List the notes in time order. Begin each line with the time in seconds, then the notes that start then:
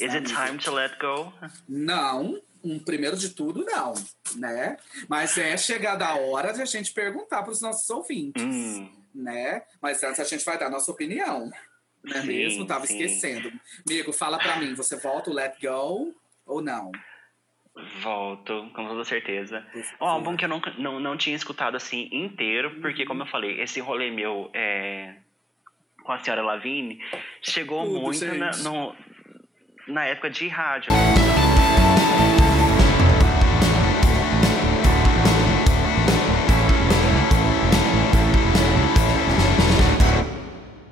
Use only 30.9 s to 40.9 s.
Already playing: A1 A2 E3 A3 C#4 E4 A4
30.95 F#5, open hi-hat
31.15 A1 A2 E3 A3 C#4 E4 A4 E5, kick, snare, open hi-hat
31.36 C#2 A3 C#4 E4 A4 A5, open hi-hat
31.56 A2 E3 A3 C#4 E4 A4, kick, open hi-hat
31.77 F#2 A3 C#4 E4 A4, kick, open hi-hat
31.97 A3 C#4 E4 A4, snare, open hi-hat
32.18 A1 A2 E3 A3 C#4 E4 A4, open hi-hat
32.38 C#2 A2 E3 A3 C#4 E4 A4, kick, open hi-hat
32.50 snare
32.58 open hi-hat
32.69 F#1
32.79 F#1 A2 E3 A3 C#4 E4 A4, kick, snare
32.89 high tom
33.00 E1 A3 C#4 E4 A4, mid tom
33.10 floor tom
33.20 D1 D2 A2 D3 A3 F#4, kick, closed hi-hat
33.41 D3 A3 F#4, kick
33.51 A1
33.61 A2 D3 A3 F#4, snare, closed hi-hat
33.72 snare
33.80 F#1 A3 F#4
33.85 D3
34.02 D1, kick, closed hi-hat
34.13 snare
34.22 D3 A3 F#4
34.32 A1
34.42 D2 A2 D3 A3 F#4, snare, closed hi-hat
34.64 D1
34.84 D1 D2 A2 D3 A3 F#4, kick, closed hi-hat
35.04 D3 A3 F#4, kick
35.16 A1
35.24 A2 D3 A3 F#4, snare, closed hi-hat
35.36 snare
35.45 F#1 D3 A3 F#4
35.66 D1, kick, closed hi-hat
35.86 D3 A3 F#4
35.97 A1
36.06 D2 A2 D3 A3 F#4, snare, closed hi-hat
36.28 D1
36.47 A1 A2 E3 A3 C#4 E4 A4, kick, closed hi-hat
36.69 A3 C#4 E4 A4, kick
36.80 E1
36.88 A3 C#4 E4 A4, snare, closed hi-hat
37.01 snare
37.09 C#2 A3 C#4 E4 A4
37.31 A1, kick, closed hi-hat
37.50 A3 C#4 E4 A4
37.62 E1
37.71 A2 E3 A3 C#4 E4 A4, snare, closed hi-hat
37.93 A1
38.12 A1 A2 E3 A3 C#4 E4 A4, kick, closed hi-hat
38.33 A3 C#4 E4 A4, kick
38.45 E1
38.55 A3 C#4 E4 A4, snare, closed hi-hat
38.75 C#2 A3 C#4 E4 A4
38.96 A1, kick, closed hi-hat
39.07 snare
39.16 A3 C#4 E4 A4
39.27 E1, snare
39.36 F#1 A2 E3 A3 C#4 E4 A4, snare
39.58 E1, snare
39.70 snare
39.79 D1 D2 A2 D3 A3 F#4, kick, snare
40.00 D1 D2 A2 D3 A3 F#4, kick, crash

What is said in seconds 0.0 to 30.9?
Is né, it time to let go? Não, um primeiro de tudo, não, né? Mas é chegada a hora de a gente perguntar para os nossos ouvintes, Hum, né? Mas antes a gente vai dar nossa opinião, não é Sim, mesmo? Tava sim. esquecendo. Amigo, fala pra mim, você volta o Let Go ou não? volto, com toda certeza. Um álbum que eu não, não, não tinha escutado assim inteiro, porque, como eu falei, esse rolê meu é, com a senhora Lavigne chegou Tudo, muito na, no- na época de rádio.